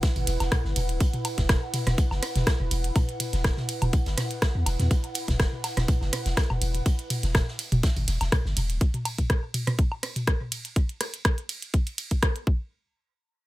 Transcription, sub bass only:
0, 0, Header, 1, 2, 480
1, 0, Start_track
1, 0, Tempo, 487805
1, 990, Time_signature, 4, 2, 24, 8
1, 13253, End_track
2, 0, Start_track
2, 0, Title_t, "Sub bass"
2, 0, Program_c, 0, 38
2, 157, Note_on_c, 0, 31, 88
2, 244, Note_off_c, 0, 31, 0
2, 269, Note_on_c, 0, 28, 107
2, 369, Note_off_c, 0, 28, 0
2, 397, Note_on_c, 0, 28, 93
2, 484, Note_off_c, 0, 28, 0
2, 637, Note_on_c, 0, 31, 100
2, 724, Note_off_c, 0, 31, 0
2, 748, Note_on_c, 0, 28, 90
2, 876, Note_on_c, 0, 26, 98
2, 890, Note_off_c, 0, 28, 0
2, 963, Note_off_c, 0, 26, 0
2, 1357, Note_on_c, 0, 28, 107
2, 1539, Note_off_c, 0, 28, 0
2, 1838, Note_on_c, 0, 26, 90
2, 1924, Note_off_c, 0, 26, 0
2, 2077, Note_on_c, 0, 30, 97
2, 2164, Note_off_c, 0, 30, 0
2, 2318, Note_on_c, 0, 28, 84
2, 2404, Note_off_c, 0, 28, 0
2, 2558, Note_on_c, 0, 28, 95
2, 2644, Note_off_c, 0, 28, 0
2, 2670, Note_on_c, 0, 28, 95
2, 2859, Note_off_c, 0, 28, 0
2, 3278, Note_on_c, 0, 28, 102
2, 3460, Note_off_c, 0, 28, 0
2, 3759, Note_on_c, 0, 26, 83
2, 3845, Note_off_c, 0, 26, 0
2, 3997, Note_on_c, 0, 31, 87
2, 4084, Note_off_c, 0, 31, 0
2, 4477, Note_on_c, 0, 40, 96
2, 4564, Note_off_c, 0, 40, 0
2, 4588, Note_on_c, 0, 28, 105
2, 4688, Note_off_c, 0, 28, 0
2, 4717, Note_on_c, 0, 40, 96
2, 4804, Note_off_c, 0, 40, 0
2, 5198, Note_on_c, 0, 28, 106
2, 5379, Note_off_c, 0, 28, 0
2, 5678, Note_on_c, 0, 26, 83
2, 5764, Note_off_c, 0, 26, 0
2, 5918, Note_on_c, 0, 30, 98
2, 6004, Note_off_c, 0, 30, 0
2, 6158, Note_on_c, 0, 28, 85
2, 6244, Note_off_c, 0, 28, 0
2, 6398, Note_on_c, 0, 28, 94
2, 6484, Note_off_c, 0, 28, 0
2, 6509, Note_on_c, 0, 28, 99
2, 6698, Note_off_c, 0, 28, 0
2, 7117, Note_on_c, 0, 28, 102
2, 7299, Note_off_c, 0, 28, 0
2, 7596, Note_on_c, 0, 26, 85
2, 7683, Note_off_c, 0, 26, 0
2, 7837, Note_on_c, 0, 31, 86
2, 7924, Note_off_c, 0, 31, 0
2, 7949, Note_on_c, 0, 28, 107
2, 8049, Note_off_c, 0, 28, 0
2, 8077, Note_on_c, 0, 28, 94
2, 8164, Note_off_c, 0, 28, 0
2, 8317, Note_on_c, 0, 31, 101
2, 8404, Note_off_c, 0, 31, 0
2, 8429, Note_on_c, 0, 28, 93
2, 8557, Note_on_c, 0, 26, 102
2, 8572, Note_off_c, 0, 28, 0
2, 8644, Note_off_c, 0, 26, 0
2, 13253, End_track
0, 0, End_of_file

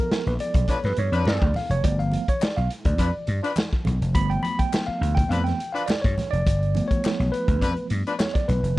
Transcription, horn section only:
0, 0, Header, 1, 2, 480
1, 0, Start_track
1, 0, Tempo, 578035
1, 1528, Time_signature, 4, 2, 24, 8
1, 7294, End_track
2, 0, Start_track
2, 0, Title_t, "Horn section"
2, 0, Program_c, 0, 61
2, 568, Note_on_c, 0, 53, 84
2, 571, Note_on_c, 0, 62, 76
2, 575, Note_on_c, 0, 71, 88
2, 650, Note_off_c, 0, 53, 0
2, 651, Note_off_c, 0, 62, 0
2, 654, Note_off_c, 0, 71, 0
2, 934, Note_on_c, 0, 62, 89
2, 935, Note_on_c, 0, 71, 97
2, 936, Note_on_c, 0, 53, 83
2, 1234, Note_off_c, 0, 62, 0
2, 1235, Note_off_c, 0, 53, 0
2, 1235, Note_off_c, 0, 71, 0
2, 2477, Note_on_c, 0, 53, 88
2, 2479, Note_on_c, 0, 62, 78
2, 2482, Note_on_c, 0, 71, 89
2, 2562, Note_off_c, 0, 53, 0
2, 2563, Note_off_c, 0, 62, 0
2, 2565, Note_off_c, 0, 71, 0
2, 2848, Note_on_c, 0, 53, 92
2, 2852, Note_on_c, 0, 62, 92
2, 2852, Note_on_c, 0, 71, 88
2, 2922, Note_off_c, 0, 53, 0
2, 2925, Note_off_c, 0, 62, 0
2, 2925, Note_off_c, 0, 71, 0
2, 4407, Note_on_c, 0, 53, 75
2, 4411, Note_on_c, 0, 71, 86
2, 4414, Note_on_c, 0, 62, 77
2, 4488, Note_off_c, 0, 53, 0
2, 4491, Note_off_c, 0, 71, 0
2, 4493, Note_off_c, 0, 62, 0
2, 4766, Note_on_c, 0, 53, 83
2, 4769, Note_on_c, 0, 71, 93
2, 4772, Note_on_c, 0, 62, 89
2, 4841, Note_off_c, 0, 53, 0
2, 4843, Note_off_c, 0, 71, 0
2, 4845, Note_off_c, 0, 62, 0
2, 6324, Note_on_c, 0, 62, 80
2, 6326, Note_on_c, 0, 53, 82
2, 6327, Note_on_c, 0, 71, 90
2, 6406, Note_off_c, 0, 62, 0
2, 6408, Note_off_c, 0, 53, 0
2, 6408, Note_off_c, 0, 71, 0
2, 6693, Note_on_c, 0, 53, 84
2, 6693, Note_on_c, 0, 62, 86
2, 6696, Note_on_c, 0, 71, 99
2, 6765, Note_off_c, 0, 53, 0
2, 6766, Note_off_c, 0, 62, 0
2, 6768, Note_off_c, 0, 71, 0
2, 7294, End_track
0, 0, End_of_file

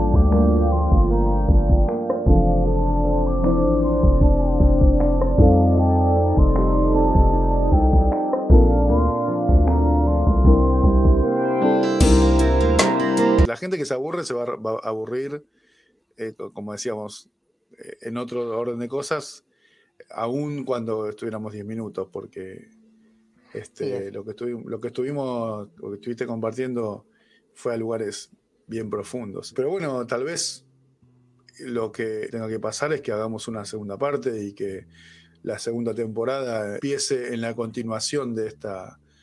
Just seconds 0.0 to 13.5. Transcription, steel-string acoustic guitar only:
0, 0, Header, 1, 2, 480
1, 0, Start_track
1, 0, Key_signature, -1, "major"
1, 0, Tempo, 779221
1, 1635, Time_signature, 4, 2, 24, 8
1, 8287, End_track
2, 0, Start_track
2, 0, Title_t, "Steel-string acoustic guitar"
2, 0, Program_c, 0, 25
2, 0, Note_on_c, 0, 43, 80
2, 0, Note_on_c, 0, 53, 57
2, 0, Note_on_c, 0, 62, 68
2, 196, Note_on_c, 0, 58, 62
2, 434, Note_off_c, 0, 53, 0
2, 436, Note_on_c, 0, 53, 58
2, 668, Note_off_c, 0, 58, 0
2, 676, Note_on_c, 0, 58, 61
2, 914, Note_off_c, 0, 53, 0
2, 916, Note_on_c, 0, 53, 63
2, 1149, Note_off_c, 0, 58, 0
2, 1156, Note_on_c, 0, 58, 62
2, 1394, Note_off_c, 0, 53, 0
2, 1397, Note_on_c, 0, 53, 79
2, 1447, Note_off_c, 0, 43, 0
2, 1448, Note_off_c, 0, 58, 0
2, 1634, Note_off_c, 0, 53, 0
2, 1636, Note_on_c, 0, 53, 77
2, 1640, Note_on_c, 0, 69, 65
2, 1875, Note_off_c, 0, 62, 0
2, 1876, Note_on_c, 0, 60, 60
2, 2115, Note_on_c, 0, 62, 65
2, 2353, Note_off_c, 0, 60, 0
2, 2355, Note_on_c, 0, 60, 60
2, 2588, Note_off_c, 0, 62, 0
2, 2595, Note_on_c, 0, 62, 65
2, 2832, Note_off_c, 0, 60, 0
2, 2834, Note_on_c, 0, 60, 66
2, 3069, Note_off_c, 0, 62, 0
2, 3076, Note_on_c, 0, 62, 62
2, 3313, Note_off_c, 0, 53, 0
2, 3315, Note_on_c, 0, 53, 87
2, 3368, Note_off_c, 0, 62, 0
2, 3553, Note_off_c, 0, 53, 0
2, 3555, Note_on_c, 0, 53, 80
2, 3557, Note_off_c, 0, 69, 0
2, 3559, Note_on_c, 0, 69, 67
2, 3792, Note_off_c, 0, 60, 0
2, 3795, Note_on_c, 0, 60, 59
2, 4035, Note_on_c, 0, 63, 66
2, 4269, Note_off_c, 0, 60, 0
2, 4276, Note_on_c, 0, 60, 61
2, 4507, Note_off_c, 0, 63, 0
2, 4515, Note_on_c, 0, 63, 70
2, 4749, Note_off_c, 0, 60, 0
2, 4756, Note_on_c, 0, 60, 66
2, 4988, Note_off_c, 0, 63, 0
2, 4996, Note_on_c, 0, 63, 66
2, 5236, Note_on_c, 0, 46, 85
2, 5287, Note_off_c, 0, 53, 0
2, 5288, Note_off_c, 0, 60, 0
2, 5288, Note_off_c, 0, 63, 0
2, 5289, Note_off_c, 0, 69, 0
2, 5468, Note_off_c, 0, 46, 0
2, 5475, Note_on_c, 0, 46, 82
2, 5479, Note_on_c, 0, 62, 70
2, 5715, Note_on_c, 0, 53, 60
2, 5955, Note_on_c, 0, 57, 66
2, 6188, Note_off_c, 0, 53, 0
2, 6195, Note_on_c, 0, 53, 62
2, 6432, Note_off_c, 0, 46, 0
2, 6435, Note_on_c, 0, 48, 87
2, 6487, Note_off_c, 0, 53, 0
2, 6487, Note_off_c, 0, 57, 0
2, 6489, Note_off_c, 0, 62, 0
2, 6675, Note_on_c, 0, 55, 65
2, 6915, Note_on_c, 0, 58, 64
2, 7156, Note_on_c, 0, 62, 66
2, 7286, Note_off_c, 0, 62, 0
2, 7286, Note_on_c, 0, 64, 57
2, 7389, Note_off_c, 0, 48, 0
2, 7396, Note_on_c, 0, 48, 79
2, 7448, Note_off_c, 0, 64, 0
2, 7523, Note_off_c, 0, 58, 0
2, 7526, Note_on_c, 0, 58, 60
2, 7636, Note_on_c, 0, 64, 64
2, 7762, Note_off_c, 0, 58, 0
2, 7765, Note_on_c, 0, 58, 59
2, 7873, Note_off_c, 0, 55, 0
2, 7876, Note_on_c, 0, 55, 66
2, 7998, Note_off_c, 0, 64, 0
2, 8005, Note_on_c, 0, 64, 64
2, 8115, Note_off_c, 0, 58, 0
2, 8117, Note_on_c, 0, 58, 67
2, 8243, Note_off_c, 0, 55, 0
2, 8246, Note_on_c, 0, 55, 64
2, 8287, Note_off_c, 0, 48, 0
2, 8287, Note_off_c, 0, 55, 0
2, 8287, Note_off_c, 0, 58, 0
2, 8287, Note_off_c, 0, 64, 0
2, 8287, End_track
0, 0, End_of_file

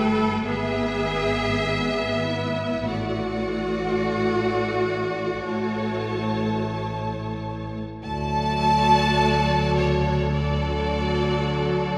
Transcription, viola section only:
0, 0, Header, 1, 2, 480
1, 0, Start_track
1, 0, Key_signature, 2, "major"
1, 0, Tempo, 1142857
1, 678, Tempo, 1271186
1, 1153, Time_signature, 4, 2, 24, 8
1, 1638, Tempo, 1293103
1, 3078, Tempo, 1156069
1, 4038, Tempo, 1094891
1, 4752, End_track
2, 0, Start_track
2, 0, Title_t, "Viola section"
2, 0, Program_c, 0, 48
2, 0, Note_on_c, 0, 57, 81
2, 189, Note_off_c, 0, 57, 0
2, 193, Note_on_c, 0, 59, 77
2, 671, Note_off_c, 0, 59, 0
2, 683, Note_on_c, 0, 59, 74
2, 1146, Note_off_c, 0, 59, 0
2, 1150, Note_on_c, 0, 57, 66
2, 2111, Note_off_c, 0, 57, 0
2, 2116, Note_on_c, 0, 57, 73
2, 2983, Note_off_c, 0, 57, 0
2, 3075, Note_on_c, 0, 66, 74
2, 3076, Note_on_c, 0, 54, 68
2, 4019, Note_off_c, 0, 54, 0
2, 4019, Note_off_c, 0, 66, 0
2, 4039, Note_on_c, 0, 66, 76
2, 4040, Note_on_c, 0, 54, 76
2, 4752, Note_off_c, 0, 54, 0
2, 4752, Note_off_c, 0, 66, 0
2, 4752, End_track
0, 0, End_of_file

